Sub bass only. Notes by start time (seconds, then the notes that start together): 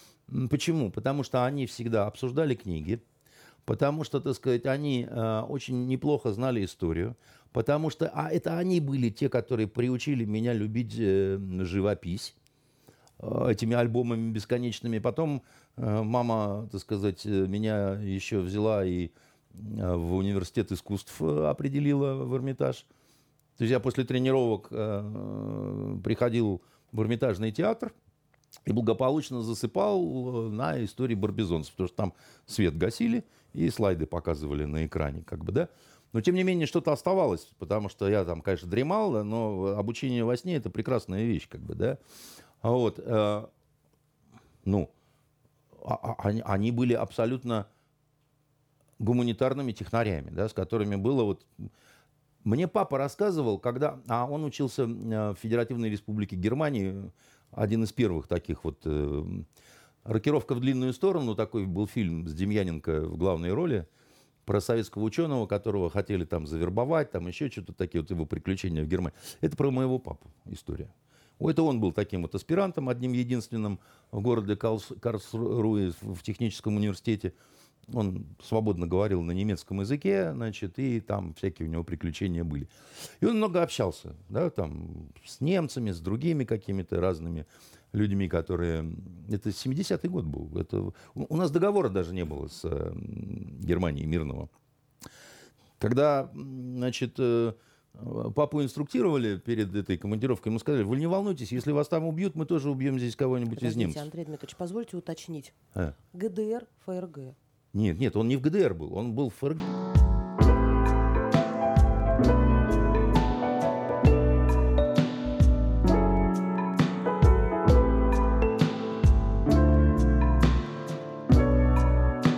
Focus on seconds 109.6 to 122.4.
109.96 G#1
110.42 A1
111.77 G1
112.25 B1
112.70 G#1
114.05 B1
115.24 A1
115.41 A1
115.88 F#1
117.23 G#1
117.69 A1
119.04 G1
119.52 D2
119.97 B1
121.33 B1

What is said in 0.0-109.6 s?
Почему? Потому что они всегда обсуждали книги, потому что, так сказать, они э, очень неплохо знали историю, потому что, а это они были те, которые приучили меня любить э, живопись э, этими альбомами бесконечными. Потом э, мама, так сказать, э, меня еще взяла и в университет искусств определила в Эрмитаж. То есть я после тренировок э, приходил в Эрмитажный театр и благополучно засыпал э, на истории барбизонцев, потому что там свет гасили и слайды показывали на экране, как бы, да. Но, тем не менее, что-то оставалось, потому что я там, конечно, дремал, да, но обучение во сне– это прекрасная вещь, как бы, да. А Вот, э, ну, а- а- они, они были абсолютно гуманитарными технарями, да, с которыми было вот... Мне папа рассказывал, когда... А он учился э, в Федеративной Республике Германии, один из первых таких вот... э, «Рокировка в длинную сторону», такой был фильм с Демьяненко в главной роли, про советского ученого, которого хотели там завербовать, там еще что-то такие вот его приключения в Германии. Это про моего папу история. Это он был таким вот аспирантом, одним единственным в городе Карлсруэ в техническом университете. Он свободно говорил на немецком языке, значит, и там всякие у него приключения были. И он много общался, да, там, с немцами, с другими какими-то разными людьми, которые... Это 70-й год был. Это... У нас договора даже не было с э, Германией мирного. Когда, значит, э, папу инструктировали перед этой командировкой, ему сказали, вы не волнуйтесь, если вас там убьют, мы тоже убьем здесь кого-нибудь из немцев. Андрей Дмитриевич, позвольте уточнить. А? ГДР, ФРГ. Нет, нет, он не в ГДР был, он был в ФРГ.